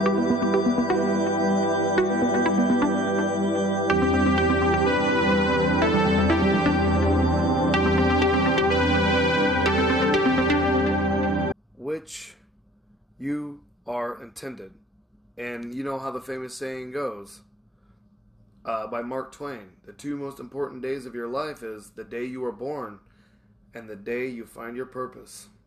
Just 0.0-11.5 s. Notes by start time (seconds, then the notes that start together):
Already playing: G3 E4 G4 B4 G6
0.06 G4
0.18 B3
0.30 B3
0.42 B3
0.54 G4
0.66 B3
0.78 B3
0.90 F#4
1.98 F#4
2.10 B3
2.22 B3
2.34 B3
2.46 E4
2.58 B3
2.70 B3
2.82 D4
3.90 E2 C4 D4 G4
4.02 C4
4.14 C4
4.26 C4
4.38 G4
4.50 C4
4.62 C4
4.74 G4
4.86 B4
5.82 E4 A4
5.94 G3
6.06 G3
6.18 G3
6.30 E4 G4
6.42 G3
6.54 G3
6.66 D4
7.74 G4 G5
7.86 C4
7.98 C4
8.10 C4
8.22 G4
8.34 C4
8.46 C4
8.58 G4
8.70 B4
9.66 G4 A4
9.78 C4
9.90 C4
10.02 C4
10.14 G4
10.26 C4
10.38 C4
10.50 D4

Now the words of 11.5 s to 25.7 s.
which you are intended. And you know how the famous saying goes uh, by Mark Twain the two most important days of your life is the day you were born and the day you find your purpose